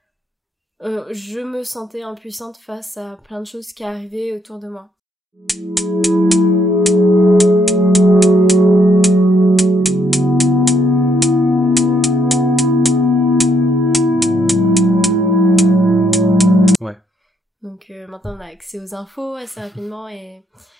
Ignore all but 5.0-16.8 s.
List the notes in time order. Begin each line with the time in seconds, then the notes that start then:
5.32 F#3 A3 E4 G#4
5.50 closed hi-hat
5.77 closed hi-hat
6.04 closed hi-hat
6.31 closed hi-hat
6.86 closed hi-hat
7.40 closed hi-hat
7.51 F#4
7.68 closed hi-hat
7.95 closed hi-hat
8.22 closed hi-hat
8.50 closed hi-hat
9.04 closed hi-hat
9.59 closed hi-hat
9.69 C#3 B3 E4
9.86 closed hi-hat
10.13 closed hi-hat
10.40 closed hi-hat
10.67 closed hi-hat
11.22 closed hi-hat
11.77 closed hi-hat
12.04 closed hi-hat
12.31 closed hi-hat
12.59 closed hi-hat
12.86 closed hi-hat
13.40 closed hi-hat
13.95 closed hi-hat
14.06 A2 F#3 G#3
14.22 closed hi-hat
14.49 closed hi-hat
14.77 closed hi-hat
15.04 closed hi-hat
15.58 closed hi-hat
16.13 closed hi-hat
16.40 closed hi-hat
16.68 closed hi-hat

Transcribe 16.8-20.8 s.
Ouais. Donc euh, maintenant on a accès aux infos assez rapidement et,